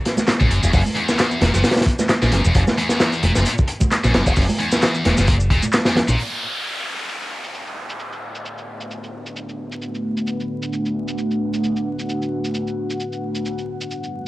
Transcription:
0.05 snare soft
0.05 closed hi-hat medium
0.17 snare soft
0.17 high conga medium
0.17 shaker medium
0.28 snare loud
0.28 clap loud
0.28 closed hi-hat medium
0.28 shaker medium
0.40 0.48 A#1 medium
0.40 0.62 F#2 medium
0.40 kick medium
0.40 shaker soft
0.50 0.59 F#1 medium
0.50 closed hi-hat medium
0.63 0.70 E1 medium
0.63 0.72 E2 loud
0.63 shaker medium
0.73 0.82 F#1 loud
0.73 0.78 F#2 loud
0.73 kick loud
0.73 open hi-hat medium
0.73 shaker medium
0.85 high conga medium
0.85 shaker soft
0.95 1.40 E2 loud
0.95 closed hi-hat medium
1.09 snare medium
1.09 shaker medium
1.19 snare loud
1.19 clap loud
1.19 closed hi-hat medium
1.19 shaker soft
1.31 shaker soft
1.41 1.50 E1 medium
1.41 1.49 A#2 loud
1.41 snare medium
1.41 closed hi-hat medium
1.41 high conga medium
1.54 1.61 F#1 medium
1.54 1.63 A#2 medium
1.54 snare soft
1.54 low conga medium
1.54 shaker medium
1.64 1.69 A#2 loud
1.64 snare medium
1.64 closed hi-hat medium
1.64 shaker soft
1.71 snare loud
1.71 closed hi-hat medium
1.76 snare medium
1.76 closed hi-hat medium
1.76 shaker soft
1.81 snare medium
1.81 closed hi-hat medium
1.86 kick medium
1.86 closed hi-hat medium
1.99 snare soft
1.99 high conga loud
1.99 shaker medium
2.09 snare loud
2.09 clap loud
2.09 closed hi-hat medium
2.09 shaker medium
2.22 2.29 A#1 medium
2.22 2.44 F#2 medium
2.22 snare soft
2.22 shaker soft
2.32 2.41 F#1 medium
2.32 snare soft
2.32 closed hi-hat medium
2.32 low conga medium
2.45 2.52 E1 medium
2.45 2.54 E2 loud
2.45 shaker medium
2.55 2.64 F#1 loud
2.55 2.60 F#2 loud
2.55 kick loud
2.55 closed hi-hat medium
2.55 shaker medium
2.67 snare soft
2.67 high conga medium
2.67 shaker soft
2.78 3.22 E2 loud
2.78 closed hi-hat medium
2.89 snare medium
2.89 shaker medium
3.00 snare loud
3.00 clap loud
3.00 closed hi-hat medium
3.00 shaker soft
3.12 closed hi-hat soft
3.12 shaker soft
3.23 3.32 E1 medium
3.23 3.31 A#2 loud
3.23 closed hi-hat medium
3.23 high conga medium
3.35 3.43 F#1 medium
3.35 3.45 A#2 medium
3.35 snare soft
3.35 shaker medium
3.46 3.51 A#2 loud
3.46 closed hi-hat medium
3.46 shaker medium
3.58 kick loud
3.58 shaker soft
3.68 closed hi-hat medium
3.80 kick medium
3.80 high conga medium
3.80 shaker medium
3.91 snare soft
3.91 clap loud
3.91 closed hi-hat medium
3.91 shaker medium
4.04 4.11 A#1 medium
4.04 4.25 F#2 medium
4.04 snare soft
4.04 shaker soft
4.14 4.23 F#1 medium
4.14 snare loud
4.14 closed hi-hat medium
4.26 4.33 E1 loud
4.26 4.36 E2 loud
4.26 kick medium
4.26 shaker medium
4.36 4.45 F#1 loud
4.36 4.42 F#2 loud
4.36 kick loud
4.36 open hi-hat medium
4.36 shaker medium
4.49 high conga medium
4.49 shaker soft
4.59 5.04 E2 loud
4.59 closed hi-hat medium
4.72 snare medium
4.72 shaker medium
4.82 snare loud
4.82 clap loud
4.82 closed hi-hat medium
4.82 shaker soft
4.95 shaker soft
5.05 5.14 E1 medium
5.05 5.13 A#2 loud
5.05 snare medium
5.05 closed hi-hat medium
5.05 high conga medium
5.17 5.50 F#1 medium
5.17 5.27 A#2 medium
5.17 snare soft
5.17 low conga medium
5.17 shaker medium
5.28 5.33 A#2 loud
5.28 kick loud
5.28 closed hi-hat medium
5.28 shaker medium
5.40 shaker soft
5.50 5.59 E1 medium
5.50 5.63 A#2 medium
5.50 kick medium
5.50 closed hi-hat medium
5.63 high conga medium
5.63 shaker medium
5.73 snare medium
5.73 clap loud
5.73 closed hi-hat medium
5.73 shaker medium
5.85 5.96 F#2 medium
5.85 snare loud
5.85 closed hi-hat medium
5.85 shaker soft
5.95 snare loud
5.95 closed hi-hat medium
5.95 low conga medium
6.08 6.15 A#1 medium
6.08 6.18 A#2 medium
6.08 shaker medium
6.18 13.42 A3 medium
6.18 13.42 D4 medium
6.18 13.42 B4 medium
6.18 14.28 F#5 medium
6.18 downlifter medium
6.18 shaker medium
6.31 shaker soft
6.53 shaker medium
6.63 shaker soft
6.76 shaker soft
6.99 shaker medium
7.09 shaker medium
7.21 shaker soft
7.44 shaker medium
7.55 shaker medium
7.67 shaker soft
7.90 shaker medium
7.99 shaker medium
8.12 shaker soft
8.35 shaker medium
8.45 shaker soft
8.58 shaker soft
8.81 shaker medium
8.91 shaker medium
9.04 shaker soft
9.26 shaker medium
9.36 shaker medium
9.49 shaker soft
9.72 shaker medium
9.82 shaker medium
9.95 shaker soft
10.17 shaker medium
10.27 shaker soft
10.40 shaker soft
10.62 shaker medium
10.73 shaker medium
10.86 shaker soft
11.08 shaker medium
11.18 shaker medium
11.31 shaker soft
11.54 shaker medium
11.64 shaker soft
11.76 shaker soft
11.99 shaker medium
12.09 shaker soft
12.22 shaker soft
12.44 shaker medium
12.54 shaker soft
12.67 shaker soft
12.90 shaker medium
13.00 shaker soft
13.13 shaker soft
13.35 shaker medium
13.45 14.28 G3 medium
13.45 14.28 E4 medium
13.45 14.28 A#4 medium
13.45 shaker soft
13.58 shaker soft
13.81 shaker medium
13.91 shaker soft
14.04 shaker soft

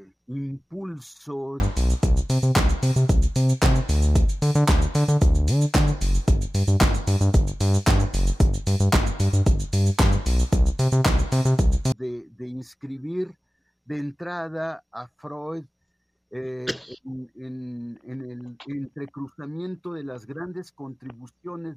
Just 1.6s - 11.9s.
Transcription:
1.63 shaker soft
1.77 1.94 B1 medium
1.77 open hi-hat medium
1.77 shaker medium
1.90 shaker medium
2.03 2.20 C2 loud
2.03 kick loud
2.03 closed hi-hat medium
2.03 shaker medium
2.17 shaker medium
2.30 2.38 C3 loud
2.30 open hi-hat medium
2.30 shaker medium
2.43 2.51 C3 medium
2.43 shaker medium
2.56 2.73 C2 loud
2.56 kick loud
2.56 snare loud
2.56 clap loud
2.56 closed hi-hat medium
2.56 shaker medium
2.69 shaker medium
2.83 2.91 C3 loud
2.83 open hi-hat medium
2.83 shaker medium
2.96 3.05 C3 loud
2.96 shaker medium
3.09 3.27 C2 loud
3.09 kick loud
3.09 closed hi-hat medium
3.09 shaker medium
3.22 shaker medium
3.36 3.53 C3 loud
3.36 open hi-hat medium
3.36 shaker medium
3.49 shaker medium
3.62 3.80 C3 loud
3.62 kick loud
3.62 snare loud
3.62 clap loud
3.62 closed hi-hat medium
3.62 shaker medium
3.75 shaker soft
3.89 4.23 D2 loud
3.89 open hi-hat medium
3.89 shaker medium
4.02 shaker medium
4.15 kick loud
4.15 closed hi-hat medium
4.15 shaker loud
4.29 shaker medium
4.42 4.51 D3 loud
4.42 open hi-hat medium
4.42 shaker medium
4.55 4.64 D3 loud
4.55 shaker medium
4.69 4.86 D2 loud
4.69 kick loud
4.69 snare loud
4.69 clap loud
4.69 closed hi-hat medium
4.69 shaker medium
4.82 shaker medium
4.95 5.04 D3 loud
4.95 open hi-hat medium
4.95 shaker medium
5.08 5.17 D3 loud
5.08 shaker medium
5.21 5.50 D2 loud
5.21 kick loud
5.21 closed hi-hat medium
5.21 shaker medium
5.35 shaker medium
5.48 5.65 D3 loud
5.48 open hi-hat loud
5.48 shaker medium
5.61 shaker medium
5.74 5.92 D3 loud
5.74 kick loud
5.74 snare loud
5.74 clap loud
5.74 closed hi-hat medium
5.74 shaker medium
5.88 shaker soft
6.01 6.18 F#1 loud
6.01 open hi-hat medium
6.01 shaker medium
6.15 shaker medium
6.28 6.45 G1 loud
6.28 kick loud
6.28 closed hi-hat medium
6.28 shaker medium
6.41 shaker medium
6.54 6.63 G2 loud
6.54 open hi-hat medium
6.54 shaker medium
6.67 6.76 G2 loud
6.67 shaker medium
6.81 6.98 G1 loud
6.81 kick loud
6.81 snare loud
6.81 clap loud
6.81 closed hi-hat medium
6.81 shaker medium
6.94 shaker medium
7.07 7.16 G2 loud
7.07 open hi-hat medium
7.07 shaker medium
7.21 7.29 G2 loud
7.21 shaker medium
7.34 7.51 G1 loud
7.34 kick loud
7.34 closed hi-hat medium
7.34 shaker medium
7.47 shaker medium
7.60 7.78 G2 loud
7.60 open hi-hat medium
7.60 shaker medium
7.74 shaker medium
7.87 8.04 G2 loud
7.87 kick loud
7.87 snare loud
7.87 clap loud
7.87 closed hi-hat medium
7.87 shaker medium
8.00 shaker soft
8.14 8.31 F#1 medium
8.14 open hi-hat medium
8.14 shaker medium
8.27 shaker medium
8.40 8.57 G1 loud
8.40 kick loud
8.40 closed hi-hat medium
8.40 shaker medium
8.54 shaker medium
8.67 8.75 G2 loud
8.67 open hi-hat medium
8.67 shaker medium
8.80 8.89 G2 loud
8.80 shaker medium
8.93 9.11 G1 loud
8.93 kick loud
8.93 snare loud
8.93 clap loud
8.93 closed hi-hat medium
8.93 shaker medium
9.07 shaker medium
9.20 9.28 G2 loud
9.20 open hi-hat medium
9.20 shaker medium
9.33 9.42 G2 loud
9.33 shaker medium
9.46 9.64 G1 loud
9.46 kick loud
9.46 closed hi-hat medium
9.46 shaker medium
9.60 shaker medium
9.73 9.90 G2 loud
9.73 open hi-hat medium
9.73 shaker medium
9.86 shaker medium
9.99 10.17 G2 loud
9.99 kick loud
9.99 snare loud
9.99 clap loud
9.99 closed hi-hat medium
9.99 shaker medium
10.12 shaker soft
10.26 10.43 B1 medium
10.26 open hi-hat medium
10.26 shaker medium
10.39 shaker medium
10.53 10.70 C2 loud
10.53 kick loud
10.53 closed hi-hat medium
10.53 shaker medium
10.66 shaker medium
10.79 10.88 C3 loud
10.79 open hi-hat medium
10.79 shaker medium
10.92 11.01 C3 loud
10.92 shaker medium
11.05 11.23 C2 medium
11.05 kick loud
11.05 snare loud
11.05 clap loud
11.05 closed hi-hat medium
11.05 shaker medium
11.19 shaker medium
11.32 11.41 C3 loud
11.32 open hi-hat medium
11.32 shaker medium
11.45 11.54 C3 loud
11.45 shaker medium
11.59 11.76 C2 loud
11.59 kick loud
11.59 closed hi-hat medium
11.59 shaker medium
11.72 shaker medium
11.85 11.92 C3 loud
11.85 open hi-hat medium
11.85 shaker medium

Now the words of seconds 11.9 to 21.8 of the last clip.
de, inscribir de entrada a Freud eh, en, el entrecruzamiento de las grandes contribuciones